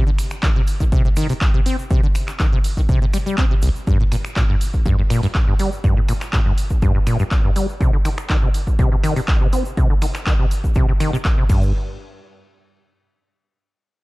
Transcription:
0.07 0.10 D3 medium
0.18 finger snap medium
0.18 open hi-hat loud
0.18 shaker loud
0.30 finger snap medium
0.30 shaker medium
0.43 0.50 D#3 medium
0.43 kick loud
0.43 clap loud
0.43 shaker soft
0.56 0.62 C3 medium
0.67 open hi-hat loud
0.67 shaker medium
0.80 0.84 D#3 medium
0.80 kick medium
0.80 shaker medium
0.92 1.03 C3 loud
0.92 kick loud
0.92 shaker soft
1.05 1.09 C3 medium
1.16 1.27 D#3 loud
1.16 finger snap medium
1.16 open hi-hat loud
1.16 shaker loud
1.29 1.33 C3 loud
1.29 open hi-hat medium
1.29 shaker medium
1.41 kick loud
1.41 clap loud
1.41 shaker soft
1.54 1.61 C3 medium
1.66 1.76 C4 medium
1.66 open hi-hat loud
1.66 shaker medium
1.79 shaker medium
1.90 2.01 C3 loud
1.90 kick loud
1.90 shaker soft
2.03 2.07 D3 medium
2.15 finger snap medium
2.15 open hi-hat loud
2.15 shaker loud
2.28 finger snap medium
2.28 clap soft
2.28 shaker medium
2.40 2.47 D#3 medium
2.40 kick loud
2.40 clap loud
2.40 shaker soft
2.52 2.59 C3 medium
2.64 open hi-hat loud
2.64 shaker loud
2.77 2.81 D#3 medium
2.77 kick medium
2.77 shaker medium
2.89 2.99 C3 loud
2.89 kick loud
2.89 shaker soft
3.02 3.06 C3 medium
3.13 3.18 G3 medium
3.13 finger snap medium
3.13 open hi-hat loud
3.13 shaker loud
3.26 3.36 G3 medium
3.26 shaker medium
3.38 3.45 C4 loud
3.38 kick loud
3.38 clap loud
3.38 shaker soft
3.51 3.55 C3 medium
3.62 3.70 C2 loud
3.62 open hi-hat loud
3.62 shaker loud
3.76 shaker soft
3.87 3.98 G2 loud
3.87 kick loud
3.87 shaker soft
4.00 4.04 A2 medium
4.12 4.16 A#2 medium
4.12 finger snap medium
4.12 open hi-hat loud
4.12 shaker medium
4.25 finger snap medium
4.25 shaker medium
4.36 4.44 A#2 medium
4.36 kick loud
4.36 clap loud
4.36 shaker soft
4.49 4.56 G2 medium
4.61 open hi-hat loud
4.61 shaker loud
4.74 kick medium
4.74 shaker soft
4.86 4.96 G2 loud
4.86 kick loud
4.86 shaker soft
4.99 5.02 G2 medium
5.10 5.21 A#2 loud
5.10 finger snap medium
5.10 open hi-hat loud
5.10 shaker loud
5.23 5.27 G2 loud
5.23 open hi-hat medium
5.23 shaker medium
5.35 kick loud
5.35 clap loud
5.35 shaker soft
5.48 5.54 G2 medium
5.59 5.70 G3 medium
5.59 open hi-hat loud
5.59 shaker medium
5.72 shaker soft
5.84 5.95 G2 loud
5.84 kick loud
5.84 shaker soft
5.97 6.01 A2 medium
6.09 6.13 A#2 medium
6.09 finger snap medium
6.09 open hi-hat loud
6.09 shaker medium
6.21 finger snap medium
6.21 clap soft
6.21 shaker soft
6.33 6.40 A#2 medium
6.33 kick loud
6.33 clap loud
6.33 shaker soft
6.46 6.52 G2 medium
6.58 open hi-hat loud
6.58 shaker medium
6.70 kick medium
6.70 shaker soft
6.82 6.93 G2 loud
6.82 kick loud
6.82 shaker soft
6.95 6.99 G2 medium
7.07 7.17 A#2 loud
7.07 finger snap medium
7.07 open hi-hat loud
7.07 shaker medium
7.19 7.24 G2 loud
7.19 shaker medium
7.31 kick loud
7.31 clap loud
7.31 shaker soft
7.44 7.51 G2 medium
7.56 7.67 G3 medium
7.56 open hi-hat loud
7.56 shaker medium
7.69 shaker soft
7.81 7.91 C3 loud
7.81 kick loud
7.81 shaker soft
7.93 7.97 D3 medium
8.05 8.09 D#3 medium
8.05 finger snap medium
8.05 open hi-hat loud
8.05 shaker medium
8.18 finger snap medium
8.18 shaker soft
8.30 8.37 D#3 medium
8.30 kick loud
8.30 clap loud
8.30 shaker soft
8.42 8.49 C3 medium
8.54 open hi-hat loud
8.54 shaker medium
8.67 kick medium
8.67 shaker soft
8.79 8.90 C3 loud
8.79 kick loud
8.79 shaker soft
8.92 8.96 C3 medium
9.04 9.14 D#3 loud
9.04 finger snap medium
9.04 open hi-hat loud
9.04 shaker medium
9.16 9.20 C3 loud
9.16 open hi-hat medium
9.16 shaker medium
9.28 kick loud
9.28 clap loud
9.28 shaker soft
9.41 9.47 C3 medium
9.53 9.63 C4 medium
9.53 open hi-hat loud
9.53 shaker medium
9.65 shaker soft
9.77 9.88 C3 loud
9.77 kick loud
9.77 shaker soft
9.90 9.94 D3 medium
10.02 10.06 D#3 medium
10.02 finger snap medium
10.02 open hi-hat loud
10.02 shaker medium
10.15 finger snap medium
10.15 clap soft
10.15 shaker soft
10.26 10.34 D#3 medium
10.26 kick loud
10.26 clap loud
10.26 shaker soft
10.39 10.46 C3 medium
10.51 open hi-hat loud
10.51 shaker medium
10.64 kick medium
10.64 shaker medium
10.74 10.86 C3 loud
10.74 kick loud
10.74 shaker soft
10.89 10.92 C3 medium
11.00 11.11 D#3 loud
11.00 finger snap medium
11.00 open hi-hat loud
11.00 shaker medium
11.13 11.17 C3 loud
11.13 shaker medium
11.25 kick loud
11.25 clap loud
11.25 shaker soft
11.38 11.44 C3 medium
11.49 11.72 G2 medium
11.49 kick loud
11.49 crash medium
11.49 shaker loud
11.62 shaker medium

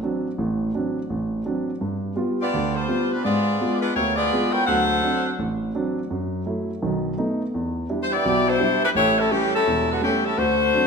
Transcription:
0.03 0.26 F#3 soft
0.03 0.27 C4 soft
0.03 0.27 D4 medium
0.38 0.69 A1 medium
0.38 0.69 A2 medium
0.74 0.98 F#3 soft
0.74 0.98 C4 soft
0.74 0.98 D4 medium
1.10 1.41 A1 medium
1.46 1.69 F#3 soft
1.46 1.69 C4 soft
1.46 1.69 D4 soft
1.81 2.12 G2 medium
2.16 2.40 G3 soft
2.16 2.40 B3 soft
2.16 2.40 F4 medium
2.40 2.73 B3 medium
2.40 2.73 F4 medium
2.40 2.73 G4 medium
2.40 2.73 D5 medium
2.53 2.84 D2 medium
2.53 2.84 D3 medium
2.75 3.11 G3 medium
2.75 3.11 D4 medium
2.75 3.11 F4 medium
2.75 3.11 C5 medium
2.88 3.12 G3 soft
2.88 3.12 B3 soft
2.88 3.13 F4 medium
3.12 3.25 G3 medium
3.12 3.25 D4 medium
3.12 3.23 F4 medium
3.12 3.25 B4 medium
3.24 3.55 G#2 medium
3.24 3.78 B3 medium
3.24 3.78 F4 medium
3.24 3.78 G#4 medium
3.24 3.78 D5 medium
3.60 3.84 G#3 soft
3.60 3.84 B3 soft
3.60 3.84 F4 medium
3.80 3.94 G#3 medium
3.80 3.94 D4 medium
3.80 3.94 F4 medium
3.80 3.94 B4 medium
3.94 4.26 D2 medium
3.94 4.16 A#3 medium
3.94 4.16 E4 medium
3.94 4.16 G4 medium
3.94 4.16 C#5 medium
4.16 4.50 B3 medium
4.16 4.50 F4 medium
4.16 4.50 G#4 medium
4.16 4.50 D5 medium
4.32 4.55 G#3 soft
4.32 4.56 B3 soft
4.32 4.56 F4 medium
4.52 4.66 E4 medium
4.52 4.66 A#4 medium
4.52 4.66 C#5 medium
4.52 4.66 G5 medium
4.66 4.98 D2 medium
4.66 4.98 F#3 medium
4.66 5.34 D4 medium
4.66 5.34 A4 medium
4.66 5.34 C5 medium
4.66 5.34 F#5 medium
5.03 5.27 F#3 soft
5.03 5.27 C4 soft
5.03 5.27 D4 medium
5.39 5.69 A1 medium
5.75 5.98 F#3 soft
5.75 5.98 C4 soft
5.75 5.98 D4 medium
6.11 6.41 F#2 medium
6.46 6.69 F#3 soft
6.46 6.70 A3 soft
6.46 6.70 E4 medium
6.82 7.13 B1 medium
6.82 7.13 D#3 medium
7.17 7.41 A3 soft
7.17 7.41 B3 soft
7.17 7.41 D#4 soft
7.54 7.84 E2 medium
7.89 8.13 G3 soft
7.89 8.13 D4 soft
7.89 8.13 E4 medium
8.02 8.11 C5 medium
8.12 8.47 B3 medium
8.12 8.47 E4 medium
8.12 8.47 G4 medium
8.12 8.47 D5 medium
8.25 8.55 B1 medium
8.25 8.55 B2 medium
8.48 8.82 G3 medium
8.48 8.82 D4 medium
8.48 8.82 E4 medium
8.48 8.83 C5 medium
8.59 8.83 G3 soft
8.59 8.83 D4 soft
8.59 8.84 E4 medium
8.83 8.89 G3 medium
8.83 8.89 D4 medium
8.83 8.89 E4 medium
8.83 8.89 B4 medium
8.95 9.26 A1 medium
8.95 9.17 A3 medium
8.95 9.17 E4 medium
8.95 9.17 G4 medium
8.95 9.17 C#5 medium
9.18 9.31 G3 medium
9.18 9.30 C#4 medium
9.18 9.31 E4 medium
9.18 9.31 A4 medium
9.31 9.54 E3 medium
9.31 9.55 G3 soft
9.31 9.53 A3 medium
9.31 9.55 A3 soft
9.31 9.53 C#4 medium
9.31 9.55 C#4 soft
9.31 9.54 G4 medium
9.54 9.87 G3 medium
9.54 9.87 C#4 medium
9.54 9.87 E4 medium
9.54 9.87 A4 medium
9.67 9.97 E1 medium
9.67 9.98 E2 medium
9.91 10.03 D3 medium
9.91 10.03 G3 medium
9.91 10.03 B3 medium
9.91 10.03 F#4 medium
10.01 10.24 E3 medium
10.01 10.26 G3 soft
10.01 10.26 A3 soft
10.01 10.24 A3 medium
10.01 10.26 C#4 soft
10.01 10.23 C#4 medium
10.01 10.24 G4 medium
10.24 10.38 G3 medium
10.24 10.38 C#4 medium
10.24 10.38 E4 medium
10.24 10.38 A4 medium
10.37 10.68 D2 medium
10.37 10.87 A3 medium
10.37 10.87 D4 medium
10.37 10.87 F#4 medium
10.37 10.87 C5 loud
10.74 10.87 F#3 soft
10.74 10.87 C4 soft
10.74 10.87 D4 soft

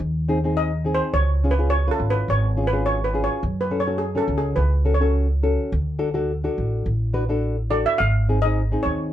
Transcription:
0.00 0.98 D#2 medium
0.28 0.38 C4 medium
0.28 0.38 D#4 medium
0.28 0.38 G#4 medium
0.44 0.70 C4 medium
0.44 0.70 D#4 medium
0.44 0.70 G#4 medium
0.57 0.96 D#5 medium
0.84 1.14 C4 medium
0.84 1.14 D#4 medium
0.84 1.14 G#4 medium
0.95 1.15 C5 medium
1.13 1.87 C#2 medium
1.13 1.53 C#5 medium
1.44 1.53 C#4 medium
1.44 1.53 F4 medium
1.44 1.53 G#4 medium
1.51 1.71 B4 medium
1.59 1.75 C#4 medium
1.59 1.75 F4 medium
1.59 1.75 G#4 medium
1.70 1.89 C#5 medium
1.87 2.29 C#4 medium
1.87 2.29 F4 medium
1.87 2.29 B4 medium
1.91 2.11 A4 medium
2.00 2.24 G#1 medium
2.10 2.28 B4 medium
2.28 3.26 G#1 medium
2.28 2.69 C#5 medium
2.57 2.66 C#4 medium
2.57 2.66 F4 medium
2.57 2.67 G#4 medium
2.67 2.87 B4 medium
2.72 2.98 C#4 medium
2.72 2.98 F4 medium
2.72 2.98 G#4 medium
2.86 3.06 C#5 medium
3.04 3.22 B4 medium
3.14 3.43 C#4 medium
3.14 3.43 F4 medium
3.14 3.43 G#4 medium
3.24 3.63 C#5 medium
3.43 4.16 F#2 medium
3.61 3.79 B4 medium
3.71 3.80 C#4 medium
3.71 3.81 F#4 medium
3.71 3.81 A4 medium
3.80 3.98 C#5 medium
3.87 4.03 C#4 medium
3.87 4.03 F#4 medium
3.87 4.04 A4 medium
3.98 4.19 G#4 medium
4.15 4.57 C#4 medium
4.15 4.58 F#4 medium
4.15 4.58 A4 medium
4.15 4.36 A4 medium
4.28 4.53 C#2 medium
4.38 4.58 G#4 medium
4.56 5.55 C#2 medium
4.56 4.96 B4 medium
4.85 4.95 C#4 medium
4.85 4.95 F#4 medium
4.85 4.95 A4 medium
4.94 5.77 C#5 medium
5.00 5.27 C#4 medium
5.00 5.27 F#4 medium
5.00 5.27 A4 medium
5.43 5.72 C#4 medium
5.43 5.72 F#4 medium
5.43 5.72 A4 medium
5.72 6.46 D2 loud
5.99 6.09 D4 medium
5.99 6.09 F#4 medium
5.99 6.09 A4 medium
6.14 6.31 D4 medium
6.14 6.31 F#4 medium
6.14 6.32 A4 medium
6.44 6.86 D4 medium
6.44 6.86 F#4 medium
6.44 6.86 A4 medium
6.58 6.82 A1 medium
6.86 7.84 A1 medium
7.13 7.23 D4 medium
7.13 7.24 F#4 medium
7.13 7.24 B4 medium
7.29 7.55 D4 medium
7.29 7.55 F#4 medium
7.29 7.55 A4 medium
7.70 8.00 D4 medium
7.70 8.00 F#4 medium
7.70 8.00 A4 medium
7.70 7.87 D5 medium
7.86 8.00 E5 loud
7.98 8.74 G#1 loud
7.98 8.40 F5 loud
8.29 8.38 C4 medium
8.29 8.38 D#4 medium
8.29 8.38 G#4 medium
8.42 8.61 C4 medium
8.42 8.61 D#4 medium
8.42 8.61 G#4 medium
8.42 8.86 D#5 loud
8.72 9.12 C4 medium
8.72 9.12 D#4 medium
8.72 9.12 G#4 medium
8.83 9.10 D#2 medium
8.83 9.12 C#5 medium

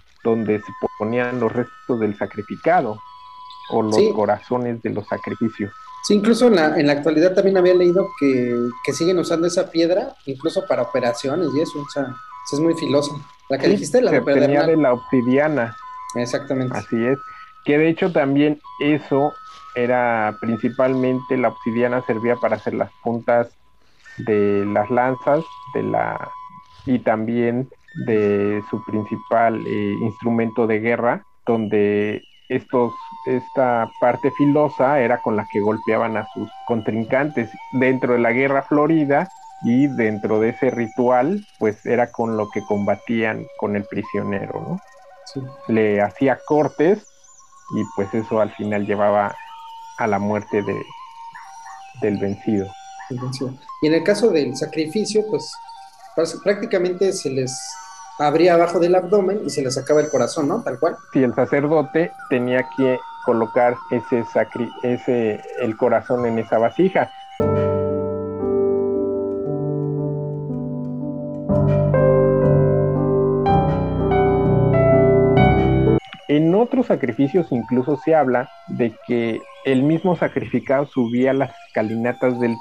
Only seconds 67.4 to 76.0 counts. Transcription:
67.40 69.42 G2 soft
67.40 68.40 A4 medium
67.90 68.73 D4 soft
68.40 69.25 B3 soft
68.40 70.49 G4 soft
68.94 69.77 D4 soft
69.45 70.29 D3 soft
69.98 70.80 D4 soft
70.49 71.30 B3 soft
71.01 71.50 D4 soft
71.49 71.95 G1 medium
71.49 71.95 G2 medium
71.94 72.40 B3 soft
71.94 72.40 D4 soft
71.94 72.41 G4 soft
71.94 72.43 C5 medium
72.42 72.94 G1 soft
72.42 72.93 G2 soft
72.42 73.46 B4 medium
72.95 73.44 B3 soft
72.95 73.44 D4 soft
72.95 73.44 G4 soft
73.46 73.96 B0 soft
73.46 73.96 B1 medium
73.46 74.12 G5 medium
73.98 74.41 B3 soft
73.98 74.42 D4 soft
73.98 74.42 G4 soft
74.11 74.75 F#5 medium
74.45 74.90 B0 soft
74.45 74.91 B1 soft
74.73 75.37 E5 medium
74.91 75.35 B3 soft
74.91 75.35 D4 soft
74.91 75.35 G4 soft
75.36 75.82 C1 soft
75.36 75.84 C2 medium
75.36 75.99 F#5 medium
75.86 75.99 A3 soft
75.86 75.99 E4 soft
75.86 75.99 A4 soft

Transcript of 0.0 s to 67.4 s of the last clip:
donde se ponían los restos del sacrificado o los corazones de los sacrificios. Sí, incluso en la, en la actualidad también había leído que, siguen usando esa piedra, incluso para operaciones y eso, o sea, es muy filosa. La que dijiste, la se tenía de la obsidiana. Exactamente. Así es. Que de hecho también eso era principalmente la obsidiana servía para hacer las puntas de las lanzas de la y también de su principal eh, instrumento de guerra, donde estos, esta parte filosa era con la que golpeaban a sus contrincantes dentro de la guerra florida y dentro de ese ritual, pues era con lo que combatían con el prisionero, ¿no? Le hacía cortes y pues eso al final llevaba a la muerte de, del vencido. Y en el caso del sacrificio, pues prácticamente se les abría abajo del abdomen y se les sacaba el corazón, ¿no? Tal cual. Sí, el sacerdote tenía que colocar ese, sacri ese el corazón en esa vasija.